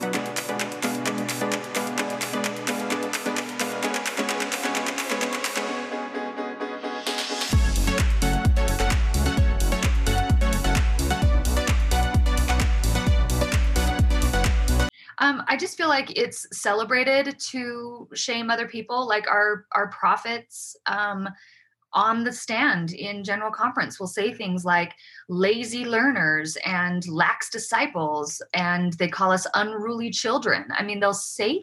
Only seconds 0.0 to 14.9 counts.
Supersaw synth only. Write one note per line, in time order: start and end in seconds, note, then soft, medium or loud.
0.03 0.13 F#3 medium
0.03 0.13 B3 medium
0.03 0.13 D4 medium
0.03 0.13 B4 medium
0.03 0.13 F#5 loud
0.14 0.29 G#3 medium
0.14 0.29 B3 medium
0.14 0.29 D4 medium
0.14 0.29 B4 medium
0.14 0.29 D5 medium
0.49 0.64 G#3 medium
0.49 0.64 B3 medium
0.49 0.64 D4 medium
0.49 0.64 B4 medium
0.49 0.64 D5 loud
0.83 1.05 G#3 medium
0.83 1.05 B3 medium
0.83 1.05 D4 medium
0.83 1.05 B4 medium
0.83 1.05 F5 medium
1.07 1.22 G#3 medium
1.07 1.22 B3 medium
1.07 1.22 D4 medium
1.07 1.22 B4 medium
1.07 1.22 D5 medium
1.41 1.56 G#3 medium
1.41 1.56 B3 medium
1.41 1.56 D4 medium
1.41 1.56 B4 medium
1.41 1.56 D5 loud
1.76 1.97 G#3 medium
1.76 1.97 B3 medium
1.76 1.97 D4 medium
1.76 1.97 B4 medium
1.76 1.97 F5 medium
1.99 2.14 G#3 medium
1.99 2.14 B3 medium
1.99 2.14 D4 medium
1.99 2.14 B4 medium
1.99 2.14 D5 medium
2.33 2.48 G#3 medium
2.33 2.48 B3 medium
2.33 2.49 D4 medium
2.33 2.48 B4 medium
2.33 2.48 D5 loud
2.68 2.89 G#3 medium
2.68 2.89 B3 medium
2.68 2.89 D4 medium
2.68 2.89 B4 medium
2.68 2.89 F5 medium
2.91 3.06 G#3 medium
2.91 3.06 B3 medium
2.91 3.06 D4 medium
2.91 3.06 B4 medium
2.91 3.06 D5 medium
3.26 3.41 G#3 loud
3.26 3.41 B3 medium
3.26 3.41 D4 medium
3.26 3.41 B4 medium
3.26 3.41 D5 loud
3.60 3.82 G#3 medium
3.60 3.82 B3 medium
3.60 3.82 D4 medium
3.60 3.82 B4 medium
3.60 3.82 F5 medium
3.84 3.99 G#3 medium
3.84 3.99 B3 medium
3.84 3.99 C#4 medium
3.84 3.99 B4 medium
3.84 3.99 C#5 medium
4.18 4.28 G#3 loud
4.18 4.28 B3 medium
4.18 4.28 C#4 medium
4.18 4.28 B4 medium
4.18 4.28 C#5 loud
4.30 4.45 G#3 medium
4.30 4.45 B3 medium
4.30 4.45 C#4 medium
4.30 4.45 B4 medium
4.30 4.45 C#5 loud
4.64 4.74 G#3 medium
4.64 4.74 B3 medium
4.64 4.74 C#4 medium
4.64 4.74 B4 medium
4.64 4.74 C#5 loud
4.76 4.91 G#3 medium
4.76 4.91 B3 medium
4.76 4.91 C#4 medium
4.76 4.91 B4 medium
4.76 4.91 C#5 loud
5.10 5.20 G#3 loud
5.10 5.20 B3 medium
5.10 5.20 C#4 medium
5.10 5.20 B4 medium
5.10 5.20 C#5 loud
5.22 5.37 G#3 medium
5.22 5.37 B3 medium
5.22 5.37 C#4 medium
5.22 5.37 B4 medium
5.22 5.37 C#5 loud
5.57 5.66 G#3 loud
5.57 5.66 B3 medium
5.57 5.66 C#4 medium
5.57 5.66 B4 medium
5.57 5.66 C#5 loud
7.53 7.68 F#3 medium
7.53 7.68 A3 medium
7.53 7.68 C#4 medium
7.53 7.68 A4 medium
7.53 7.68 C#5 medium
7.87 8.02 F#3 loud
7.87 8.02 A3 medium
7.87 8.02 C#4 medium
7.87 8.02 A4 medium
7.87 8.02 C#5 loud
8.22 8.46 F#3 medium
8.22 8.46 A3 medium
8.22 8.46 C#4 medium
8.22 8.46 A4 medium
8.22 8.46 F#5 medium
8.57 8.72 F#3 medium
8.57 8.72 A3 medium
8.57 8.72 C#4 medium
8.57 8.72 A4 medium
8.57 8.72 C#5 medium
8.80 8.95 F#3 medium
8.80 8.95 A3 medium
8.80 8.95 C#4 medium
8.80 8.95 A4 medium
8.80 8.95 F#5 medium
9.26 9.36 F#3 medium
9.26 9.36 A3 medium
9.26 9.36 C#4 medium
9.26 9.36 A4 medium
9.26 9.36 F#5 loud
9.37 9.52 F#3 medium
9.37 9.52 A3 medium
9.37 9.52 C#4 medium
9.37 9.52 A4 medium
9.37 9.52 C#5 medium
9.72 9.87 F#3 loud
9.72 9.87 A3 medium
9.72 9.87 C#4 medium
9.72 9.87 A4 medium
9.72 9.87 C#5 loud
10.07 10.31 F#3 medium
10.07 10.31 A3 medium
10.07 10.31 C#4 medium
10.07 10.31 A4 medium
10.07 10.31 F#5 medium
10.41 10.56 F#3 medium
10.41 10.56 A3 medium
10.41 10.56 C#4 medium
10.41 10.56 A4 medium
10.41 10.56 C#5 medium
10.64 10.79 F#3 medium
10.64 10.79 A3 medium
10.64 10.79 C#4 medium
10.64 10.79 A4 medium
10.64 10.79 F#5 medium
11.10 11.20 F#3 medium
11.10 11.20 A3 medium
11.10 11.20 C#4 medium
11.10 11.20 A4 medium
11.10 11.20 F#5 loud
11.22 11.37 F#3 medium
11.22 11.37 B3 medium
11.22 11.37 D4 medium
11.22 11.37 B4 medium
11.22 11.37 D5 medium
11.57 11.72 F#3 loud
11.57 11.72 B3 medium
11.57 11.72 D4 medium
11.57 11.72 B4 medium
11.57 11.72 D5 loud
11.91 12.15 F#3 medium
11.91 12.15 B3 medium
11.91 12.15 D4 medium
11.91 12.15 B4 medium
11.91 12.15 F#5 medium
12.26 12.41 F#3 medium
12.26 12.41 B3 medium
12.26 12.41 D4 medium
12.26 12.41 B4 medium
12.26 12.41 D5 medium
12.49 12.64 F#3 medium
12.49 12.64 B3 medium
12.49 12.64 D4 medium
12.49 12.64 B4 medium
12.49 12.64 F#5 medium
12.95 13.05 F#3 medium
12.95 13.05 B3 medium
12.95 13.05 D4 medium
12.95 13.05 B4 medium
12.95 13.05 F#5 loud
13.07 13.22 F#3 medium
13.07 13.22 B3 medium
13.07 13.22 D4 medium
13.07 13.22 B4 medium
13.07 13.22 D5 medium
13.41 13.56 F#3 loud
13.41 13.56 B3 medium
13.41 13.56 D4 medium
13.41 13.56 B4 medium
13.41 13.56 D5 loud
13.76 14.00 F#3 medium
13.76 14.00 B3 medium
13.76 14.00 D4 medium
13.76 14.00 B4 medium
13.76 14.00 F#5 medium
14.10 14.25 F#3 medium
14.10 14.25 B3 medium
14.10 14.25 D4 medium
14.10 14.25 B4 medium
14.10 14.25 D5 medium
14.33 14.48 F#3 medium
14.33 14.48 B3 medium
14.33 14.48 D4 medium
14.33 14.48 B4 medium
14.33 14.48 F#5 medium
14.80 14.89 F#3 medium
14.80 14.89 B3 medium
14.80 14.89 D4 medium
14.80 14.89 B4 medium
14.80 14.89 F#5 loud